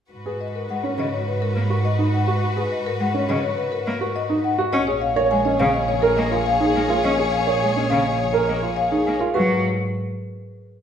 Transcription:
0.11 G#2 F#4 B4
0.26 G#4 B4
0.41 D#5
0.55 A#4
0.69 G#3 F#5
0.84 C#4 C#5
0.98 C#3 D#5
1.14 C#5
1.28 B4
1.42 A#4
1.55 A#3
1.70 F#4 A#4
1.85 D#5
1.99 D#4
2.14 F#5
2.27 F#4
2.56 G#4 B4
2.72 D#5
2.87 A#4
3.00 G#3 F#5
3.14 C#4 C#5
3.29 C#3 D#5
3.43 C#5
3.58 B4
3.72 A#4
3.87 A#3
4.01 F#4 A#4
4.16 D#5
4.30 D#4
4.44 F#5
4.58 F#4
4.73 A#1 C#4 G#4 C#5 D#5
4.87 G#4 C#5
5.02 F5
5.16 A#4 C#5
5.31 G#3 G#5
5.45 C#4 D#5
5.60 C#3 F5
5.74 D#5
5.88 C#5
6.02 A#4
6.17 A#3 D#5
6.32 F4 A#4
6.46 F5
6.60 D#4 G#4
6.74 A#3 G#5
6.89 F4 A#4
7.03 C#4 D#5
7.18 G#4 C#5
7.32 F5
7.47 A#4 C#5
7.61 G#3 G#5
7.75 C#4 D#5
7.90 C#3 F5
8.05 D#5
8.18 C#5
8.33 A#4
8.47 A#3 D#5
8.63 F4 A#4
8.76 F5
8.91 D#4 G#4
9.05 A#3 G#5
9.19 F4 A#4
9.34 G#2 F#3 F#4 B4

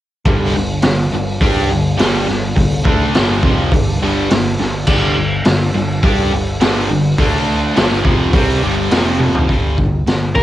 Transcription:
0.25 G1 G2 D3 G3 D4 A4, kick, open hi-hat
0.55 G1 G2 D3
0.82 G1 G2 D3, snare, open hi-hat
1.13 G1 G2 D3
1.41 G2 G3 D4 G4, kick, open hi-hat
1.69 G1 G2 D3
1.98 G1 G2 D3 G3, snare, open hi-hat
2.28 G1 G2 D3, snare
2.57 G1 G2 D3, kick, open hi-hat
2.85 D2 D3 A3 D4, kick
3.14 G1 G2 D3 G3, snare, open hi-hat
3.43 F1 F2 C3 F3, kick
3.72 G1 G2 D3, kick, open hi-hat
4.02 G1 G2 D3 G3
4.30 G1 G2 D3, snare, open hi-hat
4.60 G1 G2 D3, snare
4.87 G1 G2 D3 G3, kick, crash
5.16 G1 G2 D3
5.45 G1 G2 D3, snare, open hi-hat
5.75 G1 G2 D3
6.03 G2 G3 D4 G4, kick, open hi-hat
6.33 G1 G2 D3
6.61 G1 G2 D3 G3, snare, open hi-hat
6.91 G1 G2 D3
7.18 D2 D3 A3 D4 E5, kick, open hi-hat
7.75 G1 G2 D3 G3, snare, open hi-hat
7.92 snare
8.04 F1 F2 C3 F3, kick
8.33 C2 C3 G3 C4, kick, open hi-hat
8.63 G1 G2 D3 G3
8.91 F1 F2 C3 F3 C4 G4, snare, open hi-hat
9.20 high tom
9.35 floor tom
9.47 G1 G2 D3 G3, kick, open hi-hat
9.78 G1 G2 D3, kick
10.07 G1 G2 D3, snare, open hi-hat
10.35 A#1 A#2 F3 A#3 A#4, kick, snare

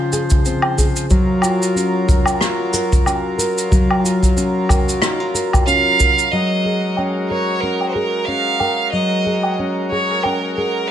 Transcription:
Already playing: C#3 F3 C4 F4 G#4 C5
0.13 G#4, shaker
0.30 kick, shaker
0.45 C4, shaker
0.62 low woodblock
0.78 G#4, kick, shaker
0.96 shaker
1.10 F#3 F4 A#4, kick, shaker
1.42 F4, low woodblock, shaker
1.62 shaker
1.76 C#4, shaker
2.08 A#4, kick, shaker
2.26 low woodblock, shaker
2.41 F4, cross-stick, shaker
2.74 A#4, shaker
2.92 kick, shaker
3.06 C#4, low woodblock, shaker
3.38 A#4, shaker
3.58 shaker
3.71 F#3, kick, shaker
3.91 low woodblock
4.04 F4, shaker
4.23 kick, shaker
4.36 C#4, shaker
4.69 A#4, kick, low woodblock, shaker
4.89 shaker
5.02 D#4, cross-stick, shaker
5.20 F4
5.34 A#4, shaker
5.53 kick, low woodblock, shaker
5.66 C#4 F5, shaker
6.00 A#4, kick, shaker
6.18 shaker
6.31 F#3 G#3 F#4 A#4 D#5
6.65 G#4
6.97 C#4, low woodblock
7.29 A#4 C#5
7.61 C#4 A#4
7.81 low woodblock
7.89 C5
7.93 G#4 A#4
8.25 C#4 F5
8.60 A#4, low woodblock
8.92 F#3 D#5
9.26 G#4
9.43 low woodblock
9.59 C#4
9.90 G#4 C#5
10.11 A#4
10.23 C#4 A#4, low woodblock
10.55 G#4 A#4

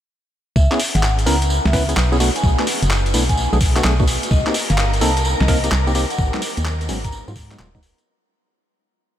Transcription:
0.56 C#2 E5, kick, tambourine
0.72 B3 C#4 E4 G#4, clap, tambourine
0.80 open hi-hat, tambourine
0.95 G#1 F#5, snare, closed hi-hat, tambourine
1.03 clap, tambourine
1.19 closed hi-hat, tambourine
1.26 C#2 B3 C#4 E4 A#4 A#5, open hi-hat, tambourine
1.42 closed hi-hat, tambourine
1.50 tambourine
1.65 C#2 E5, snare, tambourine
1.73 B3 C#4 E4 B4, kick, snare, open hi-hat, tambourine
1.89 B3 C#4 E4 G#4, closed hi-hat, tambourine
1.97 B1, clap, tambourine
2.12 B3 C#4 E4 G#4, tambourine
2.20 A3 B3 D4 F#4, open hi-hat, tambourine
2.36 G#5, closed hi-hat, tambourine
2.44 B1, kick, tambourine
2.59 A3 B3 D4 F#4, clap, tambourine
2.67 open hi-hat, tambourine
2.83 F#1, closed hi-hat, tambourine
2.90 clap, tambourine
3.06 closed hi-hat, tambourine
3.14 B1 A3 B3 D4 E4, open hi-hat, tambourine
3.29 G#5, kick, closed hi-hat, tambourine
3.37 tambourine
3.53 B1 A3 B3 D4 G#4, tambourine
3.61 kick, open hi-hat, tambourine
3.76 A3 B3 D4 F#4, clap, closed hi-hat, tambourine
3.84 B1 A3 B3 D4 G#4, clap, tambourine
4.00 A3 B3 D4 F#4, kick, tambourine
4.08 open hi-hat, tambourine
4.23 closed hi-hat, tambourine
4.31 C2 A#4 D#5 A#5, kick, tambourine
4.46 A#3 C4 D#4 G4, clap, tambourine
4.54 open hi-hat, tambourine
4.70 G1 F5, snare, closed hi-hat, tambourine
4.78 clap, tambourine
4.93 closed hi-hat, tambourine
5.01 C2 A#3 C4 D#4 A4 A5, open hi-hat, tambourine
5.17 closed hi-hat, tambourine
5.25 tambourine
5.40 C2 D#5, snare, tambourine
5.48 A#3 C4 D#4 A#4, kick, snare, open hi-hat, tambourine
5.64 A#3 C4 D#4 G4, closed hi-hat, tambourine
5.72 C2, clap
5.87 A#3 C4 D#4 G4, tambourine
5.95 A#3 C4 D#4 G4, open hi-hat, tambourine
6.10 F#5, closed hi-hat, tambourine
6.18 G#1, kick, tambourine
6.34 F#3 G#3 B3 D#4, clap, tambourine
6.42 open hi-hat, tambourine
6.57 D#2, closed hi-hat, tambourine
6.65 clap, tambourine
6.81 closed hi-hat, tambourine
6.89 G#1 F#3 G#3 B3 C#4, open hi-hat, tambourine
7.04 A#5, kick, closed hi-hat, tambourine
7.12 tambourine
7.28 G#2 F#3 G#3 B3 F4, tambourine
7.36 kick, open hi-hat, tambourine
7.51 F#3 G#3 B3 D#4, clap, closed hi-hat, tambourine
7.59 D#1 F#3 G#3 B3 F4, clap, tambourine
7.75 F#3 G#3 B3 D#4, kick, tambourine
7.83 open hi-hat, tambourine
7.98 closed hi-hat, tambourine

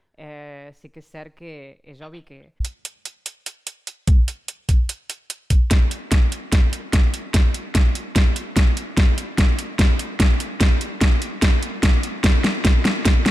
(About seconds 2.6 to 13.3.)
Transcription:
2.65 closed hi-hat
2.85 closed hi-hat
3.05 closed hi-hat
3.26 closed hi-hat
3.46 closed hi-hat
3.67 closed hi-hat
3.87 closed hi-hat
4.08 kick, closed hi-hat
4.28 closed hi-hat
4.48 closed hi-hat
4.69 kick, closed hi-hat
4.89 closed hi-hat
5.10 closed hi-hat
5.30 closed hi-hat
5.50 kick, closed hi-hat
5.71 kick, snare, closed hi-hat
5.91 closed hi-hat
6.12 kick, snare, closed hi-hat
6.32 closed hi-hat
6.52 kick, snare, closed hi-hat
6.73 closed hi-hat
6.93 kick, snare, closed hi-hat
7.14 closed hi-hat
7.34 kick, snare, closed hi-hat
7.54 closed hi-hat
7.75 kick, snare, closed hi-hat
7.95 closed hi-hat
8.16 kick, snare, closed hi-hat
8.36 closed hi-hat
8.56 kick, snare, closed hi-hat
8.77 closed hi-hat
8.97 kick, snare, closed hi-hat
9.18 closed hi-hat
9.38 kick, snare, closed hi-hat
9.59 closed hi-hat
9.79 kick, snare, closed hi-hat
9.99 closed hi-hat
10.20 kick, snare, closed hi-hat
10.40 closed hi-hat
10.61 kick, snare, closed hi-hat
10.81 closed hi-hat
11.01 kick, snare, closed hi-hat
11.22 closed hi-hat
11.42 kick, snare, closed hi-hat
11.63 closed hi-hat
11.83 kick, snare, closed hi-hat
12.03 closed hi-hat
12.24 kick, snare, closed hi-hat
12.44 snare, closed hi-hat
12.65 kick, snare, closed hi-hat
12.85 snare, closed hi-hat
13.05 kick, snare, closed hi-hat
13.26 snare, closed hi-hat

